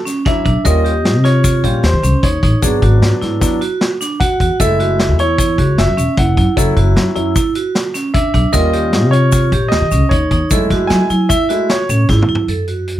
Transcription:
0.05 C#4, snare, closed hi-hat, shaker
0.25 F#3 C#4 D4 E4 E5, kick, snare, closed hi-hat
0.45 B1 D4, kick, closed hi-hat
0.64 D#2 G3 C#4 F4 A#4 D#5, kick, closed hi-hat, shaker
0.85 G4, closed hi-hat
1.05 snare, closed hi-hat
1.14 C3
1.24 F4 C#5, snare, closed hi-hat
1.44 F4, kick, closed hi-hat, shaker
1.63 A#1 G3 C#4 F4 G4, kick, closed hi-hat
1.83 D#2 C5, snare, closed hi-hat, shaker
1.93 D#3
2.03 C#2 C#4, closed hi-hat, shaker
2.23 D#2 D#4 C#5, kick, closed hi-hat
2.43 A1 D#4, kick, closed hi-hat
2.62 G#1 F#3 B3 D4 G#4, kick, closed hi-hat, shaker
2.82 G#1 F#4, kick, closed hi-hat
3.02 G#2, snare, closed hi-hat
3.21 G#2 E4, snare, closed hi-hat
3.41 F#3 B3 D4 E4, kick, snare, closed hi-hat, shaker
3.61 F#4, closed hi-hat
3.81 snare, closed hi-hat
4.01 D4, snare, closed hi-hat, shaker
4.20 F#4 F#5, kick, closed hi-hat, shaker
4.40 E2 F#4, kick, closed hi-hat
4.59 F#1 G#3 A3 E4 A4 E5, kick, closed hi-hat, shaker
4.80 F#4, closed hi-hat
4.99 snare, closed hi-hat
5.09 E2
5.19 E4 C#5, closed hi-hat
5.38 E4, kick, closed hi-hat, shaker
5.58 C#2 F#4, kick, closed hi-hat
5.78 F#1 E5, snare, closed hi-hat, shaker
5.87 F#2
5.97 E1 C#4, closed hi-hat, shaker
6.17 F#1 E4 F#5, kick, closed hi-hat
6.37 F#2 E4, kick, closed hi-hat
6.57 F#1 F#3 C#4 E4 A4, kick, closed hi-hat, shaker
6.77 F#1 F#4, kick, closed hi-hat
6.96 F#2, snare, closed hi-hat
7.15 F#2 F#3 C#4 E4, closed hi-hat
7.36 E4, kick, closed hi-hat, shaker
7.55 F#4, closed hi-hat
7.75 snare, closed hi-hat, shaker
7.94 C#4, snare, closed hi-hat, shaker
8.14 D4 E5, kick, closed hi-hat
8.34 B1 D4, kick, closed hi-hat
8.53 D#2 G3 C#4 F4 A#4 D#5, kick, closed hi-hat, shaker
8.73 G4, closed hi-hat
8.93 snare, closed hi-hat
9.02 C3
9.11 F4 C#5, closed hi-hat
9.32 F4, kick, closed hi-hat, shaker
9.52 A#1 G4, kick, closed hi-hat
9.68 D#2 D#5, snare, closed hi-hat, shaker
9.82 D#3
9.91 C#2 C#4, closed hi-hat, shaker
10.09 D#2 D#4 C#5, kick, closed hi-hat
10.31 D#2 D#4, kick, closed hi-hat
10.50 F#2 G#3 A3 E4 A4, kick, closed hi-hat, shaker
10.70 F#2 F#4, kick, snare, closed hi-hat
10.87 F#3 G#5, snare, closed hi-hat, shaker
11.10 F#3 E4, closed hi-hat, shaker
11.29 E4 E5, kick, closed hi-hat, shaker
11.49 G#3 A3 E4 F#4, closed hi-hat, shaker
11.69 C#5, snare, closed hi-hat, shaker
11.89 A2 C#4, closed hi-hat, shaker
12.09 G#2 E4, kick, snare, shaker
12.22 mid tom
12.29 F#2 E4
12.35 floor tom
12.48 F#2 A4, closed hi-hat
12.68 F#4, closed hi-hat
12.88 closed hi-hat

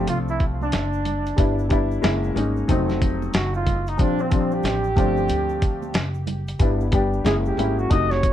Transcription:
Already playing: F3 A3 C4 D4
0.07 C2 F4, closed hi-hat, high conga, shaker
0.28 E4, shaker
0.40 kick, closed hi-hat, shaker
0.62 D4, high conga, shaker
0.72 F#1, snare, closed hi-hat, shaker
0.93 shaker
1.06 closed hi-hat, low conga, shaker
1.26 closed hi-hat, shaker
1.37 G1 G3 B3 D4 E4, kick, closed hi-hat, shaker
1.59 shaker
1.69 G3 B3 D4 E4, kick, closed hi-hat, shaker
1.91 shaker
2.02 F#1 G#3 A#3 C#4 E4, snare, closed hi-hat, shaker
2.24 shaker
2.35 G#1 G#3 A#3 C#4 D#4, closed hi-hat, low conga, shaker
2.57 shaker
2.68 F1 F#3 A3 C4 D#4, kick, closed hi-hat, high conga, shaker
2.89 snare, shaker
3.01 kick, closed hi-hat, shaker
3.22 high conga, shaker
3.33 F#1 F#4, snare, closed hi-hat, shaker
3.54 F4, shaker
3.66 kick, closed hi-hat, low conga, shaker
3.86 D#4, closed hi-hat, shaker
3.98 A#1 F3 G3 C4 D4, kick, closed hi-hat, shaker
4.19 C4, shaker
4.30 F3 G3 C4 D4, kick, closed hi-hat, shaker
4.51 G4, shaker
4.63 A1, snare, closed hi-hat, shaker
4.84 shaker
4.96 G1 F3 A3 C4 D4, kick, closed hi-hat, low conga, shaker
5.17 shaker
5.28 D2, closed hi-hat, high conga, shaker
5.49 shaker
5.62 kick, closed hi-hat, shaker
5.82 high conga, shaker
5.94 F#1, snare, closed hi-hat, shaker
6.14 shaker
6.27 closed hi-hat, low conga, shaker
6.48 closed hi-hat, shaker
6.59 G1 G3 B3 D4 E4, kick, closed hi-hat, shaker
6.81 shaker
6.92 G3 B3 D4 G4, kick, closed hi-hat, low conga, shaker
7.13 shaker
7.24 F#1 G#3 A#3 C#4 E4 G#4, snare, closed hi-hat, shaker
7.46 G4, shaker
7.57 G#1 G#3 A#3 C#4 E4, closed hi-hat, low conga, shaker
7.79 F#4, shaker
7.90 F1 C3 A3 D#4 F#4 D#5, kick, closed hi-hat, high conga, shaker
8.11 C#5, snare, shaker
8.23 kick, closed hi-hat, shaker

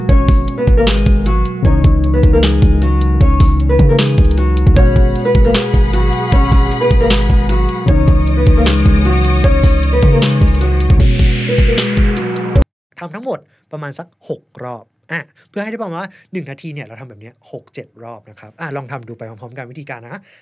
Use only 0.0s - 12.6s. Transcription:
Already playing: B2 G#3 F#4
0.09 G#1 C#4 C#5, kick, closed hi-hat
0.28 G#1, kick, open hi-hat
0.48 closed hi-hat
0.58 B3 B4
0.67 G#1, kick, closed hi-hat
0.77 A#3 A#4
0.87 G#3 G#4, snare, closed hi-hat
1.06 G#1, kick, closed hi-hat
1.26 F#3 F#4, closed hi-hat
1.45 closed hi-hat
1.62 C#2 C#3 E3 C#4 C#5, kick, closed hi-hat
1.67 D#4
1.84 C#2, kick, closed hi-hat
2.04 closed hi-hat
2.14 B3 B4
2.23 C#2, kick, closed hi-hat
2.33 A#3 A#4
2.43 G#3 G#4, snare, closed hi-hat
2.62 C#2, kick, closed hi-hat
2.82 F#3 F#4, closed hi-hat
3.01 closed hi-hat
3.21 C#2 C#4 C#5, kick, closed hi-hat
3.40 C#2, kick, open hi-hat
3.60 closed hi-hat
3.69 B3 B4
3.79 C#3, kick, closed hi-hat
3.89 A#3 A#4
3.99 G#3 G#4, snare, closed hi-hat
4.18 C#2, kick, closed hi-hat
4.25 closed hi-hat
4.31 closed hi-hat
4.38 F#3 F#4, closed hi-hat
4.57 closed hi-hat
4.67 C#2, kick
4.74 G#1 B2 G#3 C#4 G#4 C#5 F#5 B5, kick, closed hi-hat
4.79 F#4
4.96 G#1, kick, closed hi-hat
5.15 closed hi-hat
5.25 B3 B4
5.35 G#1, kick, closed hi-hat
5.45 A#3 A#4
5.54 G#3 G#4, snare, closed hi-hat
5.74 G#1, kick, closed hi-hat
5.93 F#3 F#4, closed hi-hat
6.13 closed hi-hat
6.32 G#1 C#4 C#5, kick, closed hi-hat
6.52 G#1, kick, open hi-hat
6.71 closed hi-hat
6.81 B3 B4
6.91 G#1, kick, closed hi-hat
7.01 A#3 A#4
7.10 G#3 G#4, snare, closed hi-hat
7.30 G#1, kick, closed hi-hat
7.49 F#3 F#4, closed hi-hat
7.69 closed hi-hat
7.86 C#2 C#3 E3 C#4 C#5 D#5 D#6, kick, closed hi-hat
7.90 D#4
8.08 C#2, kick, closed hi-hat
8.27 closed hi-hat
8.37 B3 B4
8.47 C#2, kick, closed hi-hat
8.57 A#3 A#4
8.66 G#3 G#4, snare, closed hi-hat
8.86 C#2, kick, closed hi-hat
9.05 F#3 F#4, closed hi-hat
9.25 closed hi-hat
9.44 C#2 C#4 C#5, kick, closed hi-hat
9.64 C#2, kick, open hi-hat
9.83 closed hi-hat
9.93 B3 B4
10.03 C#3, kick, closed hi-hat
10.12 A#3 A#4
10.22 G#3 G#4, snare, closed hi-hat
10.41 C#2, kick, closed hi-hat
10.48 closed hi-hat
10.54 closed hi-hat
10.61 F#3 F#4, closed hi-hat
10.80 closed hi-hat
10.90 C#2, kick
10.97 B2 G#3 C#4 F#4 B4 C#5, kick, closed hi-hat, downlifter
11.02 F#4
11.19 kick, closed hi-hat
11.39 closed hi-hat
11.49 B3 B4
11.58 kick, closed hi-hat
11.68 A#3 A#4
11.78 G#3 G#4, snare, closed hi-hat
11.97 kick, closed hi-hat
12.17 F#3 F#4, closed hi-hat
12.36 closed hi-hat
12.56 C#4 C#5, kick, closed hi-hat

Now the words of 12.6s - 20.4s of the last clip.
ทำทั้งหมด ประมาณสัก 6 รอบ อะเพื่อให้ได้ประมาณว่า 1 นาทีเนี่ยเราทำแบบนี้หกเจ็ดรอบนะครับอะลองทำดูไปพร้อมๆกันวิธีการนะ